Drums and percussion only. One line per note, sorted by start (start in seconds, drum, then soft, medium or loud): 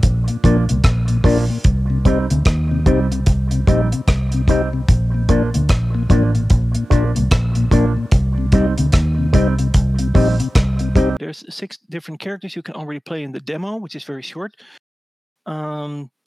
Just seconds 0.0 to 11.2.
0.03 kick loud
0.03 closed hi-hat medium
0.28 closed hi-hat medium
0.44 kick medium
0.44 closed hi-hat medium
0.69 closed hi-hat medium
0.84 kick loud
0.84 cross-stick loud
0.84 closed hi-hat medium
1.08 closed hi-hat soft
1.24 kick medium
1.24 open hi-hat medium
1.64 kick loud
1.64 closed hi-hat medium
2.05 kick medium
2.05 closed hi-hat medium
2.30 closed hi-hat medium
2.45 kick loud
2.45 cross-stick loud
2.45 closed hi-hat medium
2.86 kick medium
2.86 closed hi-hat medium
3.12 closed hi-hat medium
3.26 kick loud
3.26 closed hi-hat loud
3.51 closed hi-hat medium
3.67 kick medium
3.67 closed hi-hat medium
3.92 closed hi-hat medium
4.08 kick loud
4.08 cross-stick loud
4.08 closed hi-hat medium
4.32 closed hi-hat soft
4.48 kick medium
4.48 closed hi-hat medium
4.88 kick loud
4.88 closed hi-hat medium
5.29 kick medium
5.29 closed hi-hat medium
5.54 closed hi-hat medium
5.69 kick loud
5.69 cross-stick loud
5.69 closed hi-hat loud
6.10 kick medium
6.10 closed hi-hat medium
6.35 closed hi-hat soft
6.50 kick loud
6.50 closed hi-hat medium
6.75 closed hi-hat medium
6.91 kick medium
6.91 closed hi-hat medium
7.16 closed hi-hat medium
7.31 kick loud
7.31 cross-stick loud
7.31 closed hi-hat medium
7.55 closed hi-hat soft
7.71 kick medium
7.71 closed hi-hat medium
8.11 kick loud
8.11 closed hi-hat medium
8.52 kick medium
8.52 closed hi-hat medium
8.78 closed hi-hat medium
8.92 kick loud
8.92 cross-stick loud
8.92 closed hi-hat medium
9.34 kick medium
9.34 closed hi-hat medium
9.59 closed hi-hat medium
9.74 kick loud
9.74 closed hi-hat loud
9.99 closed hi-hat medium
10.15 kick medium
10.15 open hi-hat medium
10.40 closed hi-hat medium
10.55 kick loud
10.55 cross-stick loud
10.55 closed hi-hat medium
10.79 closed hi-hat soft
10.95 kick medium
10.95 closed hi-hat medium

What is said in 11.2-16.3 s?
There's six different characters you can already play in the demo, which is very short. Um,